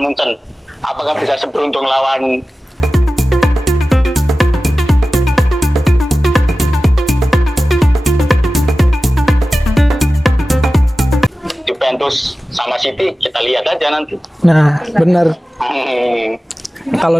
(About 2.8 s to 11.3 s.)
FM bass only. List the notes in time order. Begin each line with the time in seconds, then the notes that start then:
3.18 C2
3.67 D2
4.16 D2
4.65 D2
5.14 C2
5.62 D2
6.11 D2
6.60 D2
7.09 C2
7.57 D2
8.06 D2
8.55 D2
9.04 C2
9.52 D1
10.01 D2
10.50 D2
10.99 C2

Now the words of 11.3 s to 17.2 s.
Juventus sama City kita lihat aja nanti Nah, bener. Hmm. Kalau